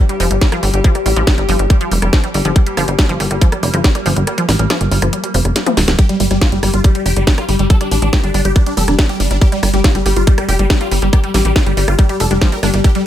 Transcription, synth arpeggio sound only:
0.09 0.14 G3 medium
0.20 0.27 F3 loud
0.31 0.38 G3 medium
0.41 0.46 G3 medium
0.52 0.59 F3 loud
0.63 0.70 G3 medium
0.74 0.78 G3 medium
0.84 0.92 F3 loud
0.95 1.02 G3 medium
1.06 1.10 G3 medium
1.16 1.24 F3 loud
1.27 1.34 G3 medium
1.38 1.42 G3 medium
1.49 1.56 F3 loud
1.59 1.67 G3 medium
1.70 1.74 G3 medium
1.81 1.88 F3 loud
1.91 1.99 G3 medium
2.02 2.07 G3 medium
2.13 2.20 F3 loud
2.24 2.31 G3 medium
2.34 2.39 G3 medium
2.45 2.52 F3 loud
2.56 2.63 G3 medium
2.67 2.71 G3 medium
2.77 2.84 F3 loud
2.88 2.95 G3 medium
2.99 3.03 G3 medium
3.09 3.17 F3 loud
3.20 3.27 G3 medium
3.31 3.35 G3 medium
3.42 3.49 F3 loud
3.52 3.59 G3 medium
3.63 3.67 G3 medium
3.74 3.81 F3 loud
3.84 3.92 G3 medium
3.95 3.99 G3 medium
4.06 4.13 F3 loud
4.16 4.24 G3 medium
4.27 4.32 G3 medium
4.38 4.45 F3 loud
4.49 4.56 G3 medium
4.59 4.64 G3 medium
4.70 4.77 F3 loud
4.81 4.88 G3 medium
4.92 4.96 G3 medium
5.02 5.09 F3 loud
5.13 5.20 G3 medium
5.24 5.28 G3 medium
5.34 5.42 F3 loud
5.45 5.52 G3 medium
5.56 5.60 G3 medium
5.67 5.74 F3 loud
5.77 5.84 G3 medium
5.88 5.92 G3 medium
5.99 6.06 G3 medium
6.09 6.14 G3 medium
6.20 6.27 G3 medium
6.31 6.38 G3 medium
6.42 6.46 G3 medium
6.52 6.59 G3 medium
6.63 6.70 G3 medium
6.74 6.78 G3 medium
6.84 6.92 G3 medium
6.95 7.02 G3 medium
7.06 7.10 G3 medium
7.17 7.24 G3 medium
7.27 7.34 G3 medium
7.38 7.42 G3 medium
7.49 7.56 G3 medium
7.59 7.67 G3 medium
7.70 7.74 G3 medium
7.81 7.88 G3 medium
7.92 7.99 G3 medium
8.02 8.07 G3 medium
8.13 8.20 G3 medium
8.24 8.31 G3 medium
8.34 8.39 G3 medium
8.45 8.52 G3 medium
8.56 8.63 G3 medium
8.67 8.71 G3 medium
8.77 8.84 G3 medium
8.88 8.95 G3 medium
8.99 9.03 G3 medium
9.09 9.17 G3 medium
9.20 9.27 G3 medium
9.31 9.35 G3 medium
9.42 9.49 G3 medium
9.52 9.59 G3 medium
9.63 9.67 G3 medium
9.74 9.81 G3 medium
9.84 9.92 G3 medium
9.95 9.99 G3 medium
10.06 10.13 G3 medium
10.16 10.24 G3 medium
10.27 10.32 G3 medium
10.38 10.45 G3 medium
10.49 10.56 G3 medium
10.59 10.64 G3 medium
10.70 10.77 G3 medium
10.81 10.88 G3 medium
10.92 10.96 G3 medium
11.02 11.09 G3 medium
11.13 11.20 G3 medium
11.24 11.28 G3 medium
11.34 11.42 G3 medium
11.45 11.52 G3 medium
11.56 11.60 G3 medium
11.67 11.74 G3 medium
11.77 11.84 G3 medium
11.88 11.92 G3 medium
11.99 12.06 G3 medium
12.09 12.17 G3 medium
12.20 12.27 G3 medium
12.31 12.38 D4 medium
12.42 12.49 F3 loud
12.52 12.59 G3 medium
12.63 12.67 D4 loud
12.74 12.81 G3 medium
12.84 12.89 G3 medium
12.95 13.02 G3 medium

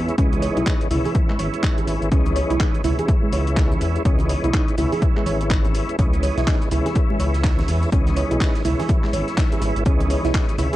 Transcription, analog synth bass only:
0.00 0.11 E2 medium
0.18 0.48 C#2 loud
0.57 0.63 B1 medium
0.91 1.00 C#2 medium
1.39 1.48 G#1 medium
1.87 1.96 G#1 medium
2.02 2.08 G#1 loud
2.12 2.41 C#2 loud
2.50 2.56 B1 medium
2.84 2.93 C#2 loud
3.33 3.75 C#2 medium
3.81 3.98 E2 medium
4.05 4.35 C#2 loud
4.44 4.50 B1 medium
4.78 4.87 C#2 loud
5.26 5.80 G#1 medium
5.99 6.29 C#2 loud
6.38 6.43 B1 medium
6.71 6.80 C#2 loud
7.20 7.62 C#2 medium
7.68 7.85 E2 medium
7.92 8.22 C#2 loud
8.31 8.37 B1 medium
8.65 8.74 C#2 medium
9.13 9.22 G#1 medium
9.62 9.71 G#1 medium
9.76 9.82 G#1 loud
9.86 10.16 C#2 loud
10.25 10.31 B1 medium
10.59 10.67 C#2 loud

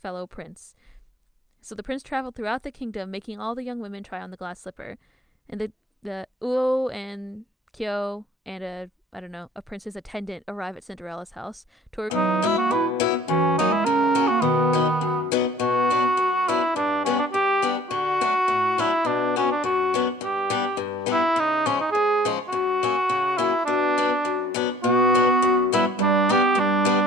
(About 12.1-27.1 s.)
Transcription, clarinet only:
12.14 12.45 F#3 medium
12.44 12.57 G#3 medium
12.58 12.75 A#3 medium
12.73 12.87 E4 medium
13.30 13.57 E3 medium
13.59 13.72 F#3 medium
13.71 13.87 G#3 medium
13.86 14.32 C#4 medium
14.30 14.43 A#3 medium
14.42 15.31 D#3 medium
24.84 25.68 B3 medium
25.75 25.86 G3 medium
25.99 26.33 G3 loud
26.31 26.59 B3 medium
26.57 27.06 G3 medium

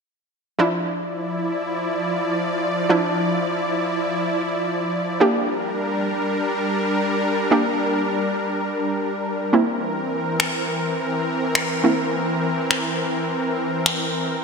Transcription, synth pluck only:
0.59 2.86 F3 medium
0.59 2.86 D4 medium
0.59 2.86 E4 medium
2.89 5.16 F3 medium
2.89 5.17 D4 medium
2.89 5.17 E4 medium
5.20 7.47 A#3 medium
5.20 7.47 D4 medium
5.20 7.48 G4 medium
7.51 9.49 A#3 medium
7.51 9.49 D4 medium
7.51 9.50 G4 medium
9.53 11.80 A#3 medium
9.53 11.80 C4 medium
9.53 11.80 E4 medium
11.84 14.11 A#3 medium
11.84 14.11 C4 medium
11.84 14.11 E4 medium

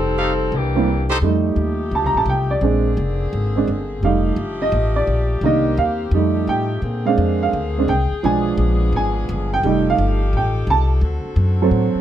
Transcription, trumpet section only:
0.17 0.33 D#4 medium
0.17 0.32 G4 medium
0.17 0.33 A4 medium
0.17 0.33 F5 medium
1.09 1.18 D#4 medium
1.09 1.17 G4 medium
1.09 1.17 A4 medium
1.09 1.17 C5 loud

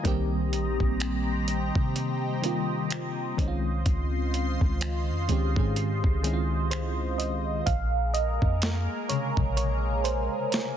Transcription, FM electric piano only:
0.03 1.63 D#3 loud
0.03 1.64 G3 loud
0.03 1.64 A#3 loud
0.03 1.65 C4 loud
0.03 1.65 G4 loud
2.42 3.24 D#3 medium
2.42 3.24 G3 medium
2.42 3.25 A#3 medium
2.42 3.25 C4 medium
2.42 3.25 F4 medium
3.37 4.97 D#3 medium
3.37 4.97 G#3 medium
3.37 4.98 C4 medium
3.37 4.98 C#4 medium
3.37 3.47 D#4 medium
3.48 5.02 F4 loud
5.28 5.51 D#3 medium
5.28 5.51 G#3 medium
5.28 5.52 C4 medium
5.28 5.52 C#4 medium
5.32 5.53 G4 medium
5.56 6.13 D#3 medium
5.56 6.13 G#3 medium
5.56 6.14 C4 medium
5.56 6.14 C#4 medium
5.56 6.15 G#4 medium
6.23 7.45 D#3 medium
6.23 7.45 G#3 medium
6.23 7.46 C4 medium
6.23 7.46 C#4 medium
6.23 6.33 E4 medium
6.23 6.73 G#4 medium
6.33 7.50 F4 medium
6.71 7.15 C5 medium
7.18 7.68 D#5 medium
7.66 8.11 F5 loud
8.14 9.05 D#5 loud
9.09 9.77 C3 medium
9.09 9.76 C#3 medium
9.09 9.76 G#3 medium
9.09 9.56 C#5 medium
9.57 10.06 C#5 medium
10.04 10.77 C5 medium

